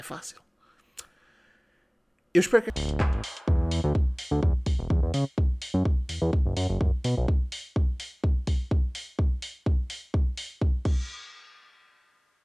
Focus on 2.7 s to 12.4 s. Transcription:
2.76 analog synth bass D1, open hi-hat, tambourine
2.88 closed hi-hat, tambourine
3.00 kick, clap, closed hi-hat
3.12 analog synth bass A1, closed hi-hat, tambourine
3.24 open hi-hat, tambourine
3.36 closed hi-hat, tambourine
3.48 analog synth bass E2, kick
3.71 open hi-hat
3.84 analog synth bass D2
3.95 kick
4.19 open hi-hat
4.31 analog synth bass D2
4.43 analog synth bass E2, kick
4.66 kick, open hi-hat
4.79 analog synth bass E1
4.90 analog synth bass E2, kick
5.03 analog synth bass E2
5.14 analog synth bass C#3, open hi-hat
5.38 kick
5.62 open hi-hat
5.74 analog synth bass F#2
5.85 kick
6.09 analog synth bass E2, open hi-hat
6.22 analog synth bass E2
6.33 kick
6.46 analog synth bass F#1
6.57 analog synth bass F#2, open hi-hat
6.69 analog synth bass F#1
6.81 analog synth bass F#2, kick
7.04 analog synth bass B2, open hi-hat
7.17 analog synth bass B1
7.28 kick
7.52 open hi-hat
7.76 kick
8.00 open hi-hat
8.24 kick
8.47 kick, open hi-hat
8.71 kick
8.95 open hi-hat
9.19 kick
9.42 open hi-hat
9.66 kick
9.90 open hi-hat
10.14 kick
10.37 open hi-hat
10.62 kick
10.85 kick, crash

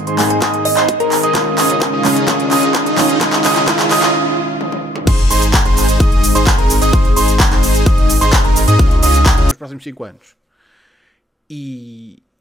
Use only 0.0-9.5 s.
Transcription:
Already playing: grand piano G#2 D#3 G#3 C4 G#4, analog synth pad G#2 D#3 C4 G#4, riser
0.07 supersaw synth D#4 G#4 C5, grand piano C6, closed hi-hat
0.18 grand piano G#2 D#3 G#3 C4 G#4, kalimba G#5, clap, open hi-hat
0.30 kalimba G#5, closed hi-hat
0.42 supersaw synth D#4 G#4 D#5, grand piano D#6, kick, clap, closed hi-hat
0.54 closed hi-hat
0.65 kalimba D#5, open hi-hat
0.77 supersaw synth D#4 G#4 C5, kalimba D#5, grand piano C6, clap, closed hi-hat
0.88 kick, closed hi-hat
1.00 supersaw synth D#4 G#4 A#4, kalimba A#4, grand piano A#5, closed hi-hat
1.12 clap, open hi-hat
1.23 supersaw synth D#4 G#4 D#5, grand piano D#6, closed hi-hat
1.34 analog synth pad C#3 G#3 D#4 F4, grand piano D#3 G#3 C#4 F4, supersaw synth C#4 D#4 F4 G#4 D#5, kick, clap, closed hi-hat
1.58 supersaw synth C#4 D#4 F4 G#4 D#5, grand piano D#6, clap, open hi-hat
1.70 closed hi-hat
1.82 kick, clap, closed hi-hat
1.93 supersaw synth C#4 D#4 F4 G#4 D#5, grand piano D#6
2.04 grand piano D#3 G#3 C#4 F4, clap, open hi-hat
2.16 closed hi-hat
2.27 grand piano D#3 G#3 C#4 F4 D#6, supersaw synth C#4 D#4 F4 G#4 D#5, kick, clap, closed hi-hat
2.40 closed hi-hat
2.51 supersaw synth C#4 D#4 F4 G#4 D#5, grand piano D#6, clap, open hi-hat
2.63 closed hi-hat
2.75 kick, clap, closed hi-hat
2.86 supersaw synth C#4 D#4 F4 G#4 D#5, grand piano D#6, closed hi-hat
2.97 grand piano D#3 G#3 C#4 F4, clap, open hi-hat
3.10 closed hi-hat
3.20 grand piano D#3 G#3 C#4 F4 D#6, supersaw synth C#4 D#4 F4 G#4 D#5, kick, clap, closed hi-hat
3.33 clap
3.44 supersaw synth C#4 D#4 F4 G#4 D#5, grand piano D#6, clap, open hi-hat
3.56 clap, closed hi-hat
3.66 grand piano D#3 G#3 C#4 F4 D#6, supersaw synth C#4 D#4 F4 G#4 D#5, kick, clap, closed hi-hat
3.79 clap, closed hi-hat
3.91 supersaw synth C#4 D#4 F4 G#4 D#5, grand piano D#6, clap, open hi-hat
4.03 clap, closed hi-hat
4.61 high tom
4.72 high tom
4.96 mid tom
5.07 sub bass G#1, analog synth pad G#3 C4 D#4, supersaw synth D#4 G#4 C5, grand piano C6, kick, closed hi-hat, crash, shaker
5.19 closed hi-hat
5.30 sub bass G#1, supersaw synth D#4 G#4 C5, grand piano C6, open hi-hat, shaker
5.42 closed hi-hat, shaker
5.54 kick, clap, closed hi-hat, shaker
5.65 sub bass G#1, supersaw synth D#4 G#4 C5, grand piano C6, closed hi-hat
5.77 clap, open hi-hat, shaker
5.89 closed hi-hat, shaker
6.00 sub bass G#1, supersaw synth D#4 G#4 D#5, grand piano D#6, kick, closed hi-hat, shaker
6.12 closed hi-hat
6.24 open hi-hat, shaker
6.35 sub bass G#1, supersaw synth D#4 G#4 C5, grand piano C6, closed hi-hat, shaker
6.47 kick, clap, closed hi-hat, shaker
6.58 sub bass G#1, supersaw synth D#4 G#4 A#4, grand piano A#5, closed hi-hat
6.70 open hi-hat, shaker
6.82 sub bass G#1, supersaw synth D#4 G#4 D#5, grand piano D#6, closed hi-hat, shaker
6.93 sub bass G#1, supersaw synth D#4 G#4 C5, grand piano C6, kick, closed hi-hat, shaker
7.05 closed hi-hat
7.16 sub bass G#1, supersaw synth D#4 G#4 C5, grand piano C6, open hi-hat, shaker
7.28 closed hi-hat, shaker
7.40 kick, clap, closed hi-hat, shaker
7.51 sub bass G#1, supersaw synth D#4 G#4 C5, grand piano C6, clap, closed hi-hat
7.63 open hi-hat, shaker
7.75 closed hi-hat, shaker
7.86 sub bass G#1, supersaw synth D#4 G#4 D#5, grand piano D#6, kick, closed hi-hat, shaker
7.98 closed hi-hat
8.10 open hi-hat, shaker
8.21 sub bass G#1, supersaw synth D#4 G#4 C5, grand piano C6, closed hi-hat, shaker
8.33 kick, clap, closed hi-hat, shaker
8.45 sub bass G#1, supersaw synth D#4 G#4 A#4, grand piano A#5, closed hi-hat
8.56 open hi-hat, shaker
8.68 sub bass G#2, supersaw synth D#4 G#4 D#5, grand piano D#6, closed hi-hat, shaker
8.79 sub bass C#2, analog synth pad C#3 C#4 F4, supersaw synth C#4 D#4 F4 G#4 D#5, grand piano D#6, kick, closed hi-hat, shaker
8.91 closed hi-hat
9.03 sub bass C#2, supersaw synth C#4 D#4 F4 G#4 D#5, grand piano D#6, open hi-hat, shaker
9.14 closed hi-hat, shaker
9.26 kick, clap, closed hi-hat, shaker
9.37 sub bass C#2, supersaw synth C#4 D#4 F4 G#4 D#5, grand piano D#6, closed hi-hat

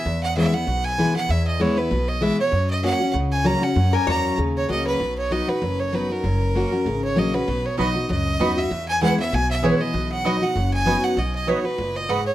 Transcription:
Already playing: fiddle E5
0.06 upright bass E2, steel-string acoustic guitar E2
0.23 fiddle F#5
0.36 steel-string acoustic guitar E3 G#3 B3 E4, fiddle E5
0.52 steel-string acoustic guitar B3 E4, fiddle F#5
0.67 upright bass B1, steel-string acoustic guitar B2
0.85 fiddle G#5
0.98 steel-string acoustic guitar E3 G#3 B3 E4
1.15 steel-string acoustic guitar B3 E4, fiddle F#5
1.29 steel-string acoustic guitar E2, upright bass E2, fiddle E5
1.47 fiddle D#5
1.59 steel-string acoustic guitar E3 G#3 B3 E4, fiddle C#5
1.77 steel-string acoustic guitar B3 E4, fiddle B4
1.91 upright bass B1, steel-string acoustic guitar B2
2.08 fiddle D#5
2.21 steel-string acoustic guitar E3 G#3 B3 E4, fiddle E5
2.38 steel-string acoustic guitar B3 E4, fiddle C#5
2.52 steel-string acoustic guitar F#2, upright bass F#2
2.70 fiddle D#5
2.83 steel-string acoustic guitar F#3 A#3 C#4 F#4, fiddle F#5
3.00 steel-string acoustic guitar C#4 F#4
3.13 upright bass C#2, steel-string acoustic guitar C#3
3.32 fiddle G#5
3.44 steel-string acoustic guitar F#3 A#3 C#4 F#4, fiddle A#5
3.62 steel-string acoustic guitar C#4 F#4, fiddle F#5
3.76 steel-string acoustic guitar F#2, upright bass F#2
3.93 resonator guitar played with a steel bar A#4, fiddle G#5
4.06 upright bass E2, steel-string acoustic guitar F#3 A#3 C#4 F#4, resonator guitar played with a steel bar C#5, fiddle A#5
4.38 upright bass D#2, steel-string acoustic guitar C#3
4.57 fiddle C#5
4.68 upright bass C#2, steel-string acoustic guitar F#3 A#3 C#4 F#4, fiddle D#5
4.87 fiddle B4
5.00 upright bass B1, steel-string acoustic guitar B2
5.18 fiddle C#5
5.31 steel-string acoustic guitar F#3 B3 D#4 F#4, fiddle D#5
5.48 steel-string acoustic guitar D#4 F#4, fiddle B4
5.62 upright bass F#1, steel-string acoustic guitar F#2
5.80 fiddle C#5
5.93 steel-string acoustic guitar F#3 B3 D#4 F#4, fiddle B4
6.09 steel-string acoustic guitar D#4 F#4, fiddle A#4
6.24 upright bass F#1, steel-string acoustic guitar F#2
6.55 steel-string acoustic guitar F#3 A#3 C#4 F#4
6.72 steel-string acoustic guitar C#4 F#4
6.86 upright bass G#1, steel-string acoustic guitar C#3
7.04 fiddle C#5
7.16 upright bass A#1, steel-string acoustic guitar F#3 A#3 C#4 F#4, fiddle D#5
7.33 steel-string acoustic guitar C#4 F#4, fiddle B4
7.48 upright bass B1, steel-string acoustic guitar B2
7.66 fiddle C#5
7.78 upright bass B1, steel-string acoustic guitar F#3 B3 D#4 F#4, mandolin B3 F#4 D#5 B5, fiddle D#5
7.95 steel-string acoustic guitar D#4 F#4
8.09 upright bass C#2, steel-string acoustic guitar F#2, fiddle D#5
8.40 upright bass D#2, steel-string acoustic guitar F#3 B3 D#4 F#4, mandolin B3 F#4 D#5 B5
8.56 steel-string acoustic guitar D#4 F#4, fiddle E5
8.71 steel-string acoustic guitar E2, upright bass E2
8.88 fiddle G#5
9.01 steel-string acoustic guitar E3 G#3 B3 E4, mandolin B3 E4 B4 G#5, fiddle F#5
9.18 steel-string acoustic guitar B3 E4, fiddle E5
9.32 upright bass B1, steel-string acoustic guitar B2, fiddle G#5
9.51 fiddle E5
9.62 steel-string acoustic guitar E3 G#3 B3 E4, mandolin B3 E4 B4 G#5, fiddle C#5
9.79 steel-string acoustic guitar B3 E4, fiddle D#5
9.94 upright bass B1, steel-string acoustic guitar B2
10.12 fiddle F#5
10.24 steel-string acoustic guitar F#3 B3 D#4 F#4, mandolin B3 F#4 D#5 B5, fiddle D#5
10.42 steel-string acoustic guitar D#4 F#4, fiddle F#5
10.56 upright bass F#1, steel-string acoustic guitar F#2
10.73 fiddle G#5
10.86 steel-string acoustic guitar F#3 B3 D#4 F#4, mandolin B3 F#4 D#5 B5
11.04 fiddle F#5
11.17 upright bass B1, steel-string acoustic guitar B2, fiddle D#5
11.35 fiddle D#5
11.47 steel-string acoustic guitar F#3 B3 D#4 F#4, mandolin B3 F#4 D#5 B5, fiddle C#5
11.64 steel-string acoustic guitar D#4 F#4, fiddle B4
11.78 upright bass F#1, steel-string acoustic guitar A#2
11.96 fiddle D#5
12.09 steel-string acoustic guitar G#2, mandolin B3 F#4 D#5 B5, fiddle F#5
12.26 fiddle C#5

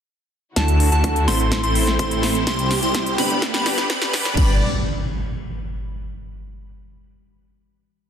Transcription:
0.56 detuned saw bass D2, string section D3 A3 E4 F#4, supersaw synth A3 D4 E4 F#4 A4, digital synth lead A5, kick, snare, closed hi-hat, riser
0.68 closed hi-hat
0.80 open hi-hat
0.92 detuned saw bass D2, supersaw synth A3 D4 E4 F#4 A4, digital synth lead A5, closed hi-hat
1.04 kick, closed hi-hat
1.16 closed hi-hat
1.28 detuned saw bass A1, supersaw synth A3 C4 E4 A4 C5, digital synth lead C6, snare, open hi-hat
1.40 closed hi-hat
1.52 string section A3 C4, kick, snare, closed hi-hat
1.63 detuned saw bass A1, supersaw synth A3 C4 E4 A4 C5, digital synth lead C6, closed hi-hat
1.75 open hi-hat
1.87 snare, closed hi-hat
1.99 detuned saw bass A1, supersaw synth A3 C4 E4 A4 C5, digital synth lead C6, kick, closed hi-hat
2.11 closed hi-hat
2.23 snare, open hi-hat
2.35 closed hi-hat
2.47 detuned saw bass C2, string section C3 C4 G4, supersaw synth G3 C4 E4 G4 C5, digital synth lead C6, kick, snare, closed hi-hat
2.59 closed hi-hat
2.71 snare, open hi-hat
2.82 detuned saw bass C2, supersaw synth G3 C4 E4 G4 C5, digital synth lead C6, closed hi-hat
2.95 kick, snare, closed hi-hat
3.06 closed hi-hat
3.18 detuned saw bass G1, supersaw synth G3 B3 D4 G4 B4, digital synth lead B5, snare, open hi-hat
3.30 closed hi-hat
3.42 string section B3 D4, kick, snare, closed hi-hat
3.54 detuned saw bass G1, supersaw synth G3 B3 D4 G4 B4, digital synth lead B5, snare, closed hi-hat
3.66 snare, open hi-hat
3.78 snare, closed hi-hat
3.90 detuned saw bass G1, supersaw synth G3 B3 D4 G4 B4, digital synth lead B5, kick, snare, closed hi-hat
4.02 snare, closed hi-hat
4.13 snare, open hi-hat
4.25 snare, closed hi-hat
4.37 detuned saw bass G1, string section G3 G4 B4 D5, supersaw synth G3 B3 D4 G4 B4, digital synth lead B5, kick, crash, impact

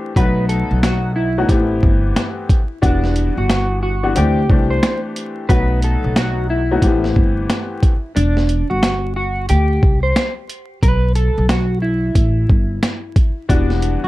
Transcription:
Already playing: upright piano E3 A3 C4 D4 G4
0.16 upright bass B1, upright piano F#3 A3 B3 D#4 F#4, clean electric guitar B4, kick, closed hi-hat
0.49 clean electric guitar A4, closed hi-hat
0.71 upright bass B1
0.83 clean electric guitar F#4, snare, closed hi-hat
1.16 clean electric guitar E4
1.38 upright piano F#3 A3 B3 D#4 F#4
1.49 upright bass A1, upright piano E3 A3 B3 C4 G4, kick, closed hi-hat
1.83 upright bass G1, kick
2.16 snare, closed hi-hat
2.49 kick, closed hi-hat
2.82 upright bass E1, upright piano E3 G3 B3 D4 F#4, clean electric guitar D4, kick, closed hi-hat
3.04 snare
3.16 closed hi-hat
3.37 upright bass G1, clean electric guitar F#4
3.50 snare, closed hi-hat
3.83 clean electric guitar F#4
4.03 upright piano E3 G3 B3 D4 F#4
4.15 upright bass D2, upright piano E3 A3 C4 D4 G4, clean electric guitar G4, closed hi-hat
4.50 upright bass C2, upright piano E3 A3 C4 D4 G4, kick
4.70 clean electric guitar C5
4.83 snare, closed hi-hat
5.16 closed hi-hat
5.49 upright bass B1, upright piano F#3 A3 B3 D#4 F#4, clean electric guitar B4, kick, closed hi-hat
5.82 clean electric guitar A4, closed hi-hat
6.04 upright bass B1
6.16 clean electric guitar F#4, snare, closed hi-hat
6.50 clean electric guitar E4
6.71 upright piano F#3 A3 B3 D#4 F#4
6.82 upright bass A1, upright piano E3 A3 B3 C4 G4, kick, closed hi-hat
7.04 snare
7.16 upright bass G1, kick
7.50 snare, closed hi-hat
7.83 kick, closed hi-hat
8.16 upright bass E1, clean electric guitar D4, closed hi-hat
8.37 snare
8.49 closed hi-hat
8.70 upright bass G1, clean electric guitar F#4
8.83 snare, closed hi-hat
9.16 clean electric guitar F#4
9.49 upright bass D2, clean electric guitar G4, closed hi-hat
9.83 upright bass C2, kick
10.03 clean electric guitar C5
10.16 snare, closed hi-hat
10.49 closed hi-hat
10.83 upright bass B1, clean electric guitar B4, kick, closed hi-hat
11.15 clean electric guitar A4, closed hi-hat
11.38 upright bass B1
11.49 clean electric guitar F#4, snare, closed hi-hat
11.82 clean electric guitar E4
12.15 upright bass A1, kick, closed hi-hat
12.50 upright bass G1, kick
12.83 snare, closed hi-hat
13.16 kick, closed hi-hat
13.49 upright bass E1, upright piano E3 G3 B3 D4 F#4, clean electric guitar D4, kick, closed hi-hat
13.70 snare
13.82 closed hi-hat
14.04 upright bass G1, clean electric guitar F#4

